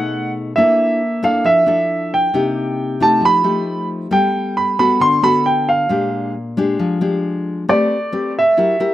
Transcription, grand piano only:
0.00 0.30 F#5 loud
0.56 1.24 E5 medium
1.24 1.46 F5 medium
1.46 2.14 E5 medium
2.14 3.04 G5 medium
3.02 3.24 A5 medium
3.25 3.86 B5 loud
4.13 4.53 G5 medium
4.57 4.78 B5 medium
4.79 5.01 B5 medium
5.01 5.21 C6 loud
5.24 5.46 B5 loud
5.46 5.68 G5 medium
5.69 6.30 F5 medium
7.69 8.31 D5 medium
8.39 8.93 E5 medium

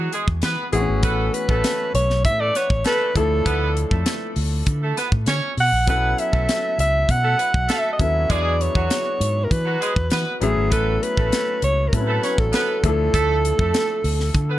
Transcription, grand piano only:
0.00 0.69 E3 medium
0.00 0.69 G#3 medium
0.00 0.69 B3 medium
0.00 0.70 D4 medium
0.00 0.70 F#4 medium
0.72 3.11 E3 medium
0.72 3.11 A3 medium
0.72 3.12 B3 medium
0.72 0.80 C4 medium
0.72 3.12 F#4 medium
0.81 3.15 C#4 medium
3.15 5.53 F3 medium
3.15 5.53 A3 medium
3.15 5.54 D4 medium
3.15 5.54 E4 medium
3.15 5.54 A4 medium
5.86 7.95 F#3 medium
5.86 7.95 B3 medium
5.86 7.95 C#4 medium
5.86 7.96 E4 medium
5.86 7.96 A4 medium
7.99 8.28 F#3 medium
7.99 8.28 B3 soft
7.99 8.30 C#4 medium
7.99 8.29 E4 medium
7.99 8.30 A4 medium
8.29 10.37 F#3 medium
8.29 10.37 B3 medium
8.29 10.38 D4 medium
8.29 10.38 E4 medium
8.29 10.38 G#4 medium
10.40 11.89 F#3 medium
10.40 11.90 A3 medium
10.40 11.89 B3 medium
10.40 11.90 C#4 medium
10.40 11.90 E4 medium
11.93 12.83 F#3 medium
11.93 12.84 B3 soft
11.93 12.00 C4 soft
11.93 12.84 E4 soft
11.93 12.84 A4 medium
12.00 12.87 C#4 medium
12.83 14.58 F3 medium
12.83 14.58 A3 medium
12.83 14.58 D4 medium
12.83 14.58 E4 medium
12.83 14.58 A4 medium

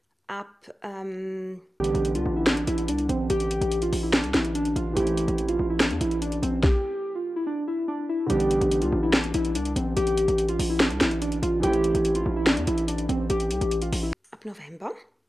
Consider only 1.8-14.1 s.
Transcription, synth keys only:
1.80 2.12 G4 loud
2.15 2.32 F4 medium
2.36 2.45 E4 medium
2.47 2.64 D4 medium
2.68 2.84 E4 medium
2.89 3.05 D4 medium
3.09 3.26 C4 medium
3.30 3.79 G4 loud
3.82 3.99 F4 medium
4.03 4.11 E4 medium
4.13 4.30 D4 medium
4.34 4.51 E4 medium
4.55 4.72 D4 medium
4.76 4.92 F4 medium
4.96 5.45 G4 loud
5.48 5.65 F4 medium
5.70 5.78 E4 medium
5.80 5.97 D4 medium
6.01 6.18 E4 medium
6.22 6.38 D4 medium
6.42 6.59 C4 medium
6.63 7.12 G4 loud
7.15 7.32 F4 medium
7.36 7.45 E4 medium
7.47 7.63 D4 medium
7.68 7.84 E4 medium
7.88 8.05 D4 medium
8.09 8.26 E4 medium
8.30 8.79 G4 loud
8.82 8.99 F4 medium
9.03 9.11 E4 medium
9.13 9.30 D4 medium
9.34 9.51 E4 medium
9.55 9.72 D4 medium
9.76 9.93 C4 medium
9.96 10.45 G4 loud
10.49 10.66 F4 medium
10.70 10.78 E4 medium
10.80 10.97 D4 medium
11.01 11.18 E4 medium
11.22 11.38 D4 medium
11.42 11.59 F4 medium
11.63 12.12 G4 loud
12.15 12.32 F4 medium
12.36 12.45 E4 medium
12.47 12.63 D4 medium
12.68 12.84 E4 medium
12.88 13.05 D4 medium
13.09 13.26 C4 medium
13.30 13.79 G4 loud
13.82 13.99 F4 medium
14.03 14.11 E4 medium

